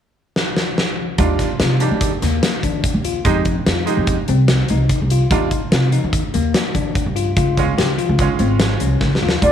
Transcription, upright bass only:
1.19 1.36 D#2 medium
1.60 1.86 C3 medium
1.91 2.08 D#3 medium
2.22 2.39 D#2 medium
2.63 2.81 D#3 medium
2.94 3.20 D#2 medium
3.25 3.59 F2 medium
3.67 3.84 F2 medium
3.97 4.14 F2 medium
4.28 4.62 C2 medium
4.70 4.87 C2 medium
5.02 5.27 C2 medium
5.31 5.48 D#2 loud
5.72 5.98 C3 medium
6.04 6.21 D#3 medium
6.35 6.51 D#2 medium
6.75 6.92 D#3 medium
7.06 7.32 G2 medium
7.37 7.71 C#2 medium
7.79 7.95 C#2 medium
8.09 8.26 C#2 medium
8.40 8.73 G#1 medium
8.81 8.99 C2 medium
9.01 9.20 C#2 medium
9.22 9.41 D#2 medium
9.42 9.52 D#2 medium

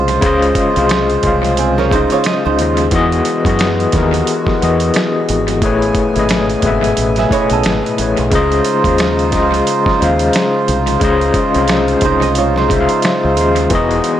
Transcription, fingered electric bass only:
0.00 0.17 C2 medium
0.23 0.51 C#2 loud
0.77 1.16 C2 loud
1.25 2.07 C2 medium
2.46 2.61 C#2 medium
2.61 2.88 D#2 medium
2.93 3.21 E2 loud
3.46 3.85 F#2 medium
3.94 4.22 D#2 medium
4.63 4.90 E2 medium
5.30 5.63 G#1 medium
5.63 5.90 A1 loud
6.16 6.55 G#1 medium
6.64 6.91 G#1 medium
6.98 7.25 A1 medium
7.32 muted fingered electric bass stroke soft
7.51 7.62 B1 medium
7.66 7.81 G#1 medium
7.99 8.15 A1 medium
8.19 8.33 B1 medium
8.33 8.60 C#2 loud
8.85 9.33 D#2 medium
9.33 9.61 C#2 medium
10.02 10.29 D#2 medium
10.69 10.96 C2 medium
11.02 11.30 C#2 loud
11.56 11.95 C2 loud
12.03 12.85 C2 medium
13.25 13.39 C#2 medium
13.39 13.66 D#2 medium
13.72 13.99 E1 loud

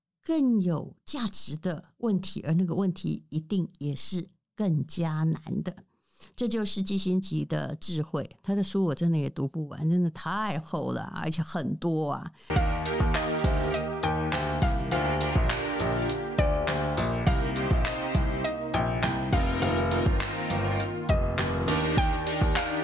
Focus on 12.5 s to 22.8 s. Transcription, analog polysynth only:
12.50 12.74 D4 medium
12.50 12.74 D#4 medium
12.50 12.74 G4 medium
12.50 12.74 A#4 medium
12.86 13.75 A#3 medium
12.86 13.75 D#4 medium
12.86 13.75 G4 medium
12.86 13.75 A#4 medium
14.91 15.14 D4 medium
14.91 15.14 F4 medium
14.91 15.14 G4 medium
14.91 15.14 A#4 medium
15.21 16.10 D4 medium
15.21 16.10 F4 medium
15.21 16.10 G4 medium
15.21 16.11 A#4 medium
17.27 17.49 C4 medium
17.27 17.49 D#4 medium
17.27 17.49 G4 medium
17.27 17.49 A#4 medium
17.56 18.46 C4 medium
17.56 18.46 D#4 medium
17.56 18.46 G4 medium
17.56 18.46 C5 medium
19.33 19.80 C4 medium
19.33 19.80 D#4 medium
19.33 19.80 F4 medium
19.33 19.80 A#4 medium
19.91 20.81 C4 medium
19.91 20.81 D#4 medium
19.91 20.81 F4 medium
19.91 20.81 A#4 medium
21.68 22.15 D4 medium
21.68 22.15 D#4 medium
21.68 22.15 G4 medium
21.68 22.15 A#4 medium
22.26 22.84 D4 medium
22.26 22.84 D#4 medium
22.26 22.84 G4 medium
22.26 22.84 A#4 medium

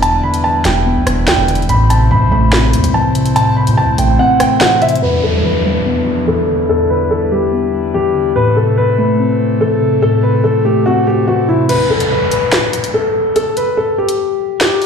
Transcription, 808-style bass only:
0.00 0.20 E1 loud
0.65 0.98 E1 loud
0.96 1.06 E2 loud
1.07 1.29 E1 loud
1.28 1.37 E2 loud
1.38 1.68 E1 loud
1.69 2.12 A1 loud
2.11 2.23 A2 loud
2.21 2.31 A1 loud
2.32 2.75 A1 loud
2.73 2.83 E2 loud
2.84 3.69 C2 loud
3.67 3.84 C3 loud
3.83 3.98 C2 loud
3.98 4.18 A1 loud

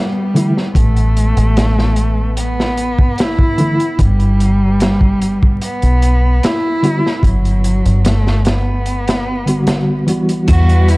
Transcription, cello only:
0.00 0.72 G3 loud
0.76 2.34 A3 loud
2.39 3.21 B3 loud
3.20 4.02 E4 loud
4.01 5.62 G3 loud
5.65 6.45 B3 loud
6.44 7.28 E4 loud
7.26 8.10 F#3 loud
8.08 8.50 A3 loud
8.48 10.09 B3 loud
10.49 10.91 F#4 loud
10.90 10.97 E4 loud

